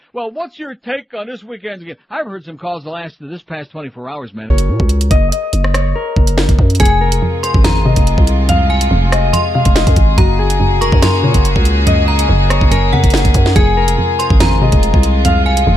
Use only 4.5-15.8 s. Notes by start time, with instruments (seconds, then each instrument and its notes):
Already playing: 808-style bass F#1, harp F#4 G#4 A#4 C#5 D#5
4.58 closed hi-hat
4.69 808-style bass A#2
4.80 808-style bass C#2, kick
4.89 closed hi-hat
5.01 closed hi-hat
5.11 808-style bass F#1, harp D#5, kick, closed hi-hat
5.32 harp D#5, closed hi-hat
5.53 808-style bass F#1, closed hi-hat
5.64 cross-stick
5.74 harp C#5, cross-stick, closed hi-hat
5.95 harp A#4
6.16 808-style bass F#1, kick
6.27 closed hi-hat
6.38 snare
6.49 808-style bass F#1, kick, closed hi-hat
6.59 808-style bass F#2, kick
6.70 closed hi-hat
6.75 closed hi-hat
6.80 808-style bass F1, synth pluck F2, string section C3 G#3 F4 G#4, harp G#4, synth bell G#5, kick, closed hi-hat
6.85 closed hi-hat
7.01 harp A#4
7.12 closed hi-hat
7.22 synth pluck F2
7.43 harp C5, synth bell C6, closed hi-hat
7.54 808-style bass G#1, kick
7.64 synth pluck F2, synth bell A#5, snare, closed hi-hat
7.85 synth pluck C3, harp D#5
7.96 808-style bass F1, kick, closed hi-hat
8.07 closed hi-hat
8.18 808-style bass C2, kick
8.27 closed hi-hat
8.49 synth pluck F2, harp F5, closed hi-hat
8.70 harp F5, synth bell G#5
8.81 closed hi-hat
8.91 808-style bass F1, synth pluck F2
9.12 harp D#5, cross-stick, closed hi-hat
9.33 synth pluck F2, synth bell C6, closed hi-hat
9.54 synth pluck C3, harp F5
9.65 808-style bass F1, kick, closed hi-hat
9.76 harp D#5, snare, closed hi-hat
9.87 808-style bass F2, kick, closed hi-hat
9.96 808-style bass G#1, kick, closed hi-hat
10.18 808-style bass F#1, synth pluck F#2, string section C#3 A#3 F#4, harp F#4, synth bell A#5, kick, closed hi-hat
10.39 harp G#4
10.50 closed hi-hat
10.60 synth pluck F#2
10.71 808-style bass F1
10.81 harp A#4, synth bell C#6, closed hi-hat
10.92 808-style bass F#2, kick
11.02 synth pluck F#2, synth bell C6, snare, closed hi-hat
11.23 808-style bass A#2, synth pluck C#3, harp C#5
11.34 808-style bass F#1, kick, closed hi-hat
11.45 closed hi-hat
11.56 808-style bass C#2, kick
11.65 closed hi-hat
11.87 synth pluck F#2, harp D#5, closed hi-hat
12.08 harp D#5, synth bell A#5
12.19 closed hi-hat
12.29 808-style bass F#1, synth pluck F#2
12.50 harp C#5, cross-stick, closed hi-hat
12.61 808-style bass F#1, kick
12.71 synth pluck F#2, harp A#4, synth bell G#5, closed hi-hat
12.92 808-style bass F#2, synth pluck C#3, synth bell F#5
13.04 808-style bass F#1, kick, closed hi-hat
13.10 snare, closed hi-hat
13.17 closed hi-hat
13.25 808-style bass F#1, kick, closed hi-hat
13.34 808-style bass F#2, kick, closed hi-hat
13.46 snare
13.56 808-style bass F1, synth pluck F2, string section C3 G#3 F4, harp G#4, synth bell G#5, kick, closed hi-hat
13.77 harp A#4
13.88 closed hi-hat
13.98 synth pluck F2
14.19 harp C5, synth bell C6, closed hi-hat
14.30 808-style bass G#1, kick
14.40 synth pluck F2, synth bell A#5, snare, closed hi-hat
14.61 synth pluck C3, harp D#5
14.72 808-style bass F1, kick, closed hi-hat
14.83 closed hi-hat
14.94 808-style bass C2, kick
15.03 closed hi-hat
15.25 synth pluck F2, harp F5, closed hi-hat
15.46 harp F5, synth bell G#5
15.57 closed hi-hat
15.67 808-style bass F1, synth pluck F2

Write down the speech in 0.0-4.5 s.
Well, what's your take on this weekend's game? I've heard some calls the last this past 24 hours, man.